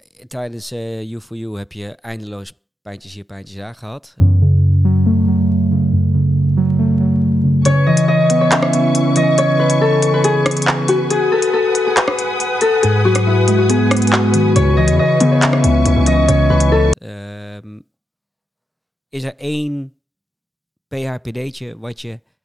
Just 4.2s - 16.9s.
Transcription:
4.20 synth keys F#2
4.42 synth keys C#3
4.85 synth keys F#3
5.06 synth keys A3
5.28 synth keys F#3
5.71 synth keys C#3
5.92 synth keys F#2
6.14 synth keys C#3
6.57 synth keys F#3
6.79 synth keys A3
7.01 synth keys F#3
7.44 synth keys C#3
7.65 synth keys C#3, string section E4 B4 G#5 C#6, harp C#5, closed hi-hat
7.86 synth keys E3, harp D#5
7.97 closed hi-hat
8.08 harp D#5
8.30 synth keys B3, closed hi-hat
8.41 harp C#5
8.51 synth keys C#4, harp E5, clap, closed hi-hat
8.62 cross-stick
8.73 synth keys B3, closed hi-hat
8.95 closed hi-hat
9.16 synth keys E3, harp D#5, closed hi-hat
9.38 harp C#5, closed hi-hat
9.60 harp B4
9.70 closed hi-hat
9.81 harp A4
10.02 closed hi-hat
10.14 harp B4
10.24 harp G#4, closed hi-hat
10.46 cross-stick, closed hi-hat
10.51 closed hi-hat
10.57 closed hi-hat
10.62 closed hi-hat
10.67 clap
10.88 harp F#4, closed hi-hat
11.10 harp G#4, string section F#5 D#6, closed hi-hat
11.32 harp A4
11.42 closed hi-hat
11.53 harp A4
11.75 closed hi-hat
11.86 harp G#4
11.97 harp B4, clap, closed hi-hat
12.08 cross-stick
12.19 closed hi-hat
12.40 closed hi-hat
12.61 harp A4, closed hi-hat
12.83 synth keys G#2, harp G#4, closed hi-hat
13.05 synth keys F#3, harp F#4
13.15 cross-stick, closed hi-hat
13.26 harp E4
13.48 synth keys G#3, closed hi-hat
13.58 harp F#4
13.69 synth keys B3, harp G#4, closed hi-hat
13.91 synth keys G#3, cross-stick, closed hi-hat
13.96 closed hi-hat
14.02 closed hi-hat
14.07 closed hi-hat
14.12 harp F#4, clap
14.34 synth keys D#3, closed hi-hat
14.56 808-style bass C#2, synth keys C#3, string section E4 C#6, harp C#5, closed hi-hat
14.77 synth keys E3, harp D#5
14.88 808-style bass E2, closed hi-hat
14.99 harp D#5
15.20 808-style bass C#3, synth keys B3, closed hi-hat
15.32 harp C#5
15.42 synth keys C#4, harp E5, clap, closed hi-hat
15.53 cross-stick
15.64 808-style bass C#2, synth keys B3, closed hi-hat
15.85 808-style bass C#2, closed hi-hat
15.96 808-style bass C#2
16.06 synth keys E3, harp D#5, closed hi-hat
16.28 808-style bass C#2, synth keys C#3, harp C#5, closed hi-hat
16.50 808-style bass C#2, synth keys E3, harp B4
16.60 closed hi-hat
16.72 harp A4

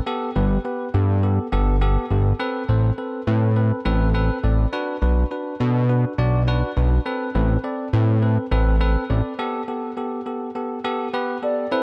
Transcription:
0.06 tine electric piano B3 G4 A4
0.35 analog synth bass G1, tine electric piano B3 G4 B4
0.65 tine electric piano B3 G4 B4
0.94 analog synth bass G2, tine electric piano B3 G4 A4
1.23 tine electric piano B3 G4 A4
1.52 analog synth bass G1, tine electric piano B3 G4 A4
1.81 tine electric piano B3 G4 A4
2.10 analog synth bass G1, tine electric piano B3 G4 A4
2.39 tine electric piano C4 A4 B4
2.69 analog synth bass A1, tine electric piano C4 A4 C5
2.98 tine electric piano C4 A4 B4
3.27 analog synth bass A2, tine electric piano C4 A4 B4
3.56 tine electric piano C4 A4 B4
3.85 analog synth bass A1, tine electric piano C4 A4 B4
4.14 tine electric piano C4 A4 B4
4.43 analog synth bass A1, tine electric piano C4 A4 D5
4.73 tine electric piano D4 F#4 B4
5.02 analog synth bass B1, tine electric piano D4 F#4 B4
5.31 tine electric piano D4 F#4 B4
5.60 analog synth bass B2, tine electric piano D4 F#4 A4
5.89 tine electric piano D4 F#4 B4
6.18 analog synth bass B1, tine electric piano D4 F#4 D5
6.47 tine electric piano D4 F#4 B4
6.77 analog synth bass B1, tine electric piano D4 F#4 B4
7.06 tine electric piano C4 A4 B4
7.35 analog synth bass A1, tine electric piano C4 A4 B4
7.64 tine electric piano C4 A4 D5
7.93 analog synth bass A2, tine electric piano C4 A4 B4
8.22 tine electric piano C4 A4 B4
8.51 analog synth bass A1, tine electric piano C4 A4 B4
8.81 tine electric piano C4 A4 B4
9.10 analog synth bass A1, tine electric piano C4 A4 D5
9.39 tine electric piano B3 G4 A4
9.68 tine electric piano B3 G4 A4
9.97 tine electric piano B3 G4 A4
10.26 tine electric piano B3 G4 A4
10.55 tine electric piano B3 G4 A4
10.84 tine electric piano B3 G4 A4
11.13 tine electric piano B3 G4 B4
11.42 tine electric piano B3 G4 A4, soft synth lead D5
11.72 tine electric piano C4 E4 A4 B4, soft synth lead C5

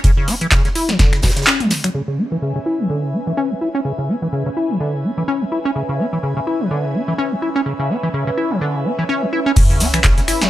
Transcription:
0.04 acid bass C#3, kick, closed hi-hat
0.17 acid bass C#3
0.28 acid bass C#4, snare, closed hi-hat, open hi-hat
0.41 acid bass E3, closed hi-hat
0.52 acid bass C#3, kick, snare, clap, closed hi-hat
0.65 acid bass C#3, snare, closed hi-hat
0.75 acid bass E4, closed hi-hat, open hi-hat
0.89 acid bass E3, snare, closed hi-hat
0.99 acid bass D3, kick, snare, closed hi-hat
1.13 acid bass C#3, finger snap, snare, closed hi-hat
1.22 acid bass B2, kick, snare, closed hi-hat, open hi-hat
1.29 snare, closed hi-hat
1.36 acid bass C#3, snare, closed hi-hat
1.42 snare, closed hi-hat
1.47 acid bass C#4, snare, clap, closed hi-hat
1.60 acid bass G#3, closed hi-hat, mid tom
1.70 acid bass C#4, snare, closed hi-hat, open hi-hat
1.84 acid bass F#3, finger snap, closed hi-hat
1.94 acid bass C#3, analog synth pad C#4
2.08 acid bass C#3
2.14 acid bass C#4, analog synth pad B4 E5 G#5
2.32 acid bass E3
2.42 acid bass C#3
2.56 acid bass C#3
2.66 acid bass E4
2.79 acid bass E3
2.90 acid bass D3
3.03 acid bass C#3
3.14 acid bass C#4
3.27 acid bass E3
3.37 acid bass C#4
3.51 acid bass C#3
3.61 acid bass E4
3.75 acid bass C#4
3.85 acid bass C#3
3.98 acid bass C#3
4.09 acid bass C#4
4.22 acid bass E3
4.33 acid bass C#3
4.46 acid bass C#3
4.57 acid bass E4
4.70 acid bass E3
4.80 acid bass D3
4.94 acid bass C#3
5.04 acid bass C#4
5.18 acid bass E3
5.28 acid bass C#4
5.41 acid bass C#3
5.52 acid bass E4
5.65 acid bass C#4
5.76 acid bass C#3
5.89 acid bass C#3
5.99 acid bass C#4
6.13 acid bass E3
6.23 acid bass C#3
6.37 acid bass C#3
6.47 acid bass E4
6.60 acid bass E3
6.71 acid bass D3
6.84 acid bass C#3
6.95 acid bass C#4
7.08 acid bass E3
7.18 acid bass C#4
7.32 acid bass C#3
7.42 acid bass E4
7.56 acid bass C#4
7.66 acid bass C#3
7.79 acid bass C#3
7.90 acid bass C#4
8.03 acid bass E3
8.14 acid bass C#3
8.27 acid bass C#3
8.37 acid bass E4
8.51 acid bass E3
8.61 acid bass D3
8.75 acid bass C#3
8.85 acid bass C#4
8.99 acid bass E3
9.09 acid bass C#4
9.22 acid bass C#3
9.33 acid bass E4
9.46 acid bass C#4
9.56 acid bass C#3, kick, closed hi-hat, crash, sub drop, shaker
9.70 acid bass C#3, closed hi-hat, shaker
9.80 acid bass C#4, snare, closed hi-hat, open hi-hat, shaker
9.94 acid bass E3, finger snap, closed hi-hat, shaker
10.04 acid bass C#3, kick, snare, clap, closed hi-hat, shaker
10.18 acid bass C#3, snare, closed hi-hat, shaker
10.28 acid bass E4, finger snap, closed hi-hat, open hi-hat, shaker
10.41 acid bass E3, snare, closed hi-hat, shaker

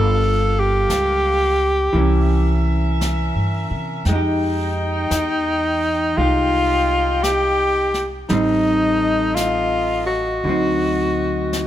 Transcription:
Already playing: upright bass G1, hollow-body jazz guitar G3 A#3 F4 A4, saxophone section A#3 A4 F5, alto saxophone A4
0.59 alto saxophone G4
0.89 upright bass C#2, brush sweep, snare, hi-hat pedal
1.93 upright bass C2, hollow-body jazz guitar E3 A#3, saxophone section C#4 A#4 E5, brush sweep
1.98 hollow-body jazz guitar C#4
3.01 brush sweep, snare, hi-hat pedal
3.35 upright bass G2
3.71 upright bass C3
4.05 upright bass F2, saxophone section D#4 G5, alto saxophone D#4, brush sweep, snare
4.09 hollow-body jazz guitar G#3 D#4
4.16 hollow-body jazz guitar G4
5.11 upright bass E2, brush sweep, snare, hi-hat pedal
6.15 upright bass C2, hollow-body jazz guitar G#3, alto saxophone F4, saxophone section G5, brush sweep
6.19 hollow-body jazz guitar D#4 G4
7.23 alto saxophone G4, brush sweep, snare, hi-hat pedal
7.94 snare
8.28 upright bass A1, hollow-body jazz guitar G3, saxophone section C4 A4 D#5, alto saxophone D#4, brush sweep, snare
8.33 hollow-body jazz guitar C4 D#4
9.35 alto saxophone F4, brush sweep, snare, hi-hat pedal
10.06 alto saxophone F#4
10.43 upright bass D2, hollow-body jazz guitar D3 F#3, saxophone section F#4 D#5, brush sweep
10.49 hollow-body jazz guitar C4 D#4
11.53 brush sweep, snare, hi-hat pedal

